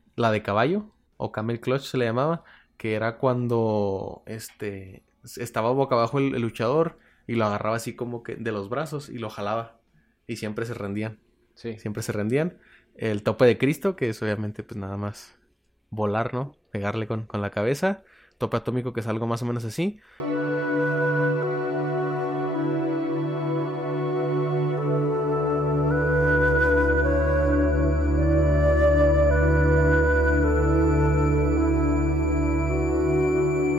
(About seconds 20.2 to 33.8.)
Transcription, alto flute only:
X:1
M:4/4
L:1/16
Q:1/4=53
K:D
V:1 name="Alto flute"
B4 F4 E2 E2 F4 | A4 B4 c3 z d4 | B4 A4 E2 E2 F4 |]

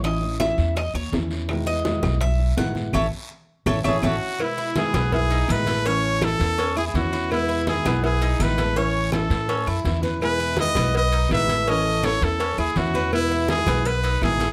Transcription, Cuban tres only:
X:1
M:4/4
L:1/8
Q:1/4=165
K:E
V:1 name="Cuban tres"
d2 e2 d c z2 | z d3 e2 f2 | [Ace] z3 [Ace] [Ace] [Ace] z | z E2 B,2 D2 A |
C2 A2 C E2 B- | B E2 B,2 D2 A | C2 A2 C E2 B- | B E2 B,2 D2 A |
C2 A2 C E2 B- | B E2 B,2 D2 A |]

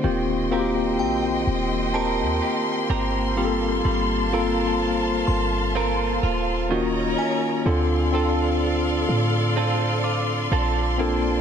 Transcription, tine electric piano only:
X:1
M:4/4
L:1/8
Q:"Swing 16ths" 1/4=63
K:Eblyd
V:1 name="Tine electric piano"
[B,CFG] [B,CF^FG]4 z2 [B,C=FGA]- | [B,CFGA] [B,CFA]4 z [B,_DF_G]2 | [CDFA] [CDFA]4 z2 [CDFA] |]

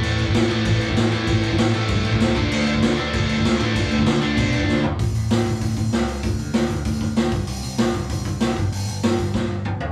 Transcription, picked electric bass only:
X:1
M:4/4
L:1/8
Q:1/4=193
K:D
V:1 name="Picked electric bass" clef=bass
A,,, A,,, A,,, A,,, A,,, A,,, A,,, E,, | A,,, A,,, A,,, A,,, G,, A,,, C,, D,, | D,, D,, D,, D,, D,, D,, D,, A,, | D,, D,, D,, D,, B,, D,, D,, G,,, |
A,,, A,,, A,,, A,,, A,,,2 C,,2 | D,, D,, D,, D,, D,,2 D,, =C,, | =C,, C,, C,, C,, C,,2 C,, G,,, | G,,, G,,, G,,, G,,, G,,,2 G,,, G,,, |]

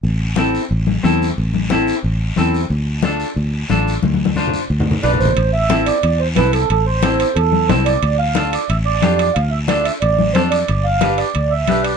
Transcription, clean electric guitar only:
X:1
M:4/4
L:1/8
Q:1/4=180
K:Am
V:1 name="Clean electric guitar"
z2 [CEA] z3 [CEA] z | z2 [CEA] z3 [CEA] z | z2 [DFA] z3 [DFA] z | z2 [DFc] z3 [DFB] z |
z2 [CEA] z3 [CEA] z | z2 [CEA] z3 [CEA] z | z2 [DFA] z3 [DFG] z | z2 [DFA] z3 [DFA] z |
z2 [DGB] z3 [DGB] z |]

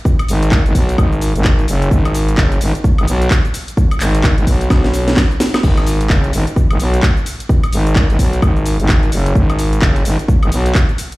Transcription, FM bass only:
X:1
M:4/4
L:1/16
Q:"Swing 16ths" 1/4=129
K:F#mix
V:1 name="FM bass" clef=bass
z2 G,,,3 G,,, B,,,2 G,,,3 G,,,3 F,,,2 | G,,,4 F,,,2 G,,, z2 G,,, B,,,2 z4 | z2 G,,,3 G,,, B,,,2 B,,,4 z4 | G,,,4 F,,,2 G,,, z2 G,,, B,,,2 z4 |
z2 G,,,3 G,,, B,,,2 G,,,3 G,,,3 F,,,2 | G,,,4 F,,,2 G,,, z2 G,,, B,,,2 z4 |]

